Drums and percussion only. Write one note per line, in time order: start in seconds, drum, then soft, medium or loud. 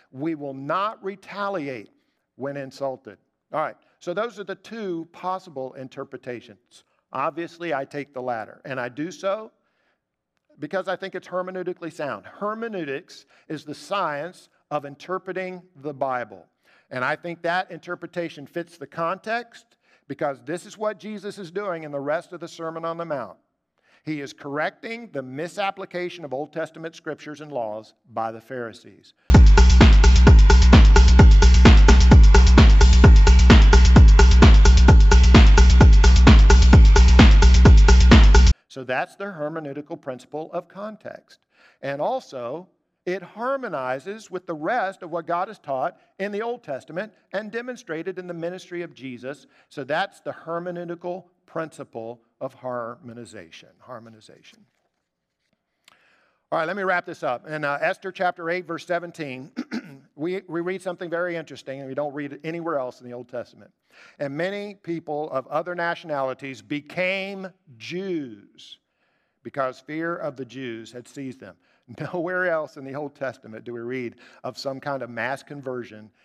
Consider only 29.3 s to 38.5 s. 29.34 kick loud
29.34 cross-stick medium
29.34 closed hi-hat medium
29.34 ride loud
29.34 shaker soft
29.46 closed hi-hat medium
29.46 ride soft
29.58 cross-stick loud
29.58 open hi-hat loud
29.58 ride medium
29.58 shaker medium
29.70 open hi-hat medium
29.70 shaker soft
29.81 kick loud
29.81 cross-stick loud
29.81 snare loud
29.81 closed hi-hat medium
29.81 ride medium
29.81 shaker soft
29.93 closed hi-hat medium
30.04 cross-stick medium
30.04 open hi-hat loud
30.04 ride medium
30.04 shaker medium
30.16 closed hi-hat medium
30.16 shaker soft
30.27 kick loud
30.27 cross-stick loud
30.27 closed hi-hat medium
30.27 ride medium
30.27 shaker soft
30.39 closed hi-hat medium
30.39 shaker soft
30.49 cross-stick medium
30.49 open hi-hat loud
30.49 ride medium
30.49 shaker medium
30.62 closed hi-hat medium
30.62 ride soft
30.62 shaker soft
30.72 kick loud
30.72 cross-stick medium
30.72 snare loud
30.72 closed hi-hat medium
30.72 ride medium
30.72 shaker soft
30.85 closed hi-hat medium
30.96 cross-stick loud
30.96 open hi-hat loud
30.96 ride medium
30.96 shaker medium
31.08 closed hi-hat medium
31.08 shaker soft
31.19 kick loud
31.19 cross-stick loud
31.19 closed hi-hat medium
31.19 ride medium
31.19 shaker soft
31.31 closed hi-hat medium
31.31 shaker soft
31.42 cross-stick medium
31.42 open hi-hat loud
31.42 ride medium
31.42 shaker medium
31.54 open hi-hat medium
31.54 shaker soft
31.65 kick loud
31.65 cross-stick medium
31.65 snare loud
31.65 closed hi-hat medium
31.65 ride medium
31.65 shaker soft
31.77 closed hi-hat medium
31.88 cross-stick loud
31.88 snare medium
31.88 open hi-hat loud
31.88 ride medium
31.88 shaker medium
32.00 closed hi-hat medium
32.00 ride soft
32.00 shaker soft
32.11 kick loud
32.11 cross-stick medium
32.11 closed hi-hat medium
32.11 ride medium
32.11 shaker soft
32.24 closed hi-hat medium
32.24 shaker soft
32.34 cross-stick loud
32.34 snare medium
32.34 open hi-hat loud
32.34 ride medium
32.34 shaker medium
32.47 closed hi-hat medium
32.47 shaker soft
32.58 kick loud
32.58 cross-stick medium
32.58 snare loud
32.58 closed hi-hat medium
32.58 ride medium
32.58 shaker soft
32.70 closed hi-hat medium
32.81 cross-stick medium
32.81 open hi-hat loud
32.81 open hi-hat medium
32.81 shaker medium
32.92 closed hi-hat medium
32.92 ride soft
32.92 shaker soft
33.04 kick loud
33.04 cross-stick loud
33.04 closed hi-hat medium
33.04 ride loud
33.04 shaker soft
33.16 closed hi-hat medium
33.16 ride soft
33.27 cross-stick medium
33.27 open hi-hat loud
33.27 ride medium
33.27 shaker medium
33.39 open hi-hat medium
33.39 shaker soft
33.50 kick loud
33.50 cross-stick loud
33.50 snare loud
33.50 closed hi-hat medium
33.50 ride medium
33.50 shaker soft
33.62 closed hi-hat medium
33.73 cross-stick loud
33.73 open hi-hat loud
33.73 ride medium
33.73 shaker medium
33.85 closed hi-hat medium
33.85 shaker soft
33.96 kick loud
33.96 cross-stick medium
33.96 closed hi-hat medium
33.96 ride medium
33.96 shaker soft
34.08 closed hi-hat medium
34.08 shaker soft
34.19 cross-stick loud
34.19 open hi-hat loud
34.19 ride medium
34.19 shaker medium
34.31 closed hi-hat medium
34.31 ride soft
34.31 shaker soft
34.42 kick loud
34.42 cross-stick loud
34.42 snare loud
34.42 closed hi-hat medium
34.42 ride medium
34.42 shaker soft
34.54 closed hi-hat medium
34.65 cross-stick medium
34.65 open hi-hat loud
34.65 ride medium
34.65 shaker medium
34.77 closed hi-hat medium
34.77 shaker soft
34.88 kick loud
34.88 cross-stick loud
34.88 closed hi-hat medium
34.88 ride medium
34.88 shaker soft
35.00 closed hi-hat medium
35.12 cross-stick medium
35.12 open hi-hat loud
35.12 ride medium
35.12 shaker medium
35.23 open hi-hat medium
35.23 shaker soft
35.34 kick loud
35.34 cross-stick medium
35.34 snare loud
35.34 closed hi-hat medium
35.34 ride medium
35.34 shaker soft
35.47 closed hi-hat medium
35.58 cross-stick medium
35.58 open hi-hat loud
35.58 ride medium
35.58 shaker medium
35.70 closed hi-hat medium
35.70 ride soft
35.70 shaker soft
35.81 kick loud
35.81 cross-stick medium
35.81 closed hi-hat medium
35.81 ride medium
35.81 shaker soft
35.93 closed hi-hat medium
35.93 shaker soft
36.03 cross-stick medium
36.03 snare medium
36.03 open hi-hat loud
36.03 ride medium
36.03 shaker medium
36.16 closed hi-hat medium
36.16 shaker soft
36.27 kick loud
36.27 cross-stick medium
36.27 snare loud
36.27 closed hi-hat medium
36.27 ride medium
36.27 shaker soft
36.39 closed hi-hat medium
36.50 cross-stick medium
36.50 open hi-hat loud
36.50 open hi-hat medium
36.50 shaker medium
36.62 closed hi-hat medium
36.62 ride soft
36.62 shaker soft
36.73 kick loud
36.73 cross-stick medium
36.73 closed hi-hat medium
36.73 ride loud
36.73 shaker soft
36.84 closed hi-hat medium
36.84 ride soft
36.96 cross-stick medium
36.96 open hi-hat loud
36.96 ride medium
36.96 shaker medium
37.08 open hi-hat medium
37.08 shaker soft
37.19 kick loud
37.19 cross-stick medium
37.19 snare loud
37.19 closed hi-hat medium
37.19 ride medium
37.19 shaker soft
37.31 closed hi-hat medium
37.42 cross-stick medium
37.42 open hi-hat loud
37.42 ride medium
37.42 shaker medium
37.54 closed hi-hat medium
37.54 shaker soft
37.65 kick loud
37.65 cross-stick medium
37.65 closed hi-hat medium
37.65 ride medium
37.65 shaker soft
37.77 closed hi-hat medium
37.77 shaker soft
37.88 cross-stick medium
37.88 open hi-hat loud
37.88 ride medium
37.88 shaker medium
38.00 closed hi-hat medium
38.00 ride soft
38.00 shaker soft
38.11 kick loud
38.11 cross-stick medium
38.11 snare loud
38.11 closed hi-hat medium
38.11 ride medium
38.11 shaker soft
38.24 closed hi-hat medium
38.35 cross-stick medium
38.35 open hi-hat loud
38.35 ride medium
38.35 shaker medium
38.47 closed hi-hat medium
38.47 shaker soft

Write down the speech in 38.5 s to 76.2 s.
So that's the hermeneutical principle of context. And also, it harmonizes with the rest of what God has taught in the Old Testament and demonstrated in the ministry of Jesus. So that's the hermeneutical principle of harmonization. Harmonization. All right, let me wrap this up. In uh, Esther chapter 8, verse 17, we, we read something very interesting, and we don't read it anywhere else in the Old Testament. And many people of other nationalities became Jews because fear of the Jews had seized them. Nowhere else in the Old Testament do we read of some kind of mass conversion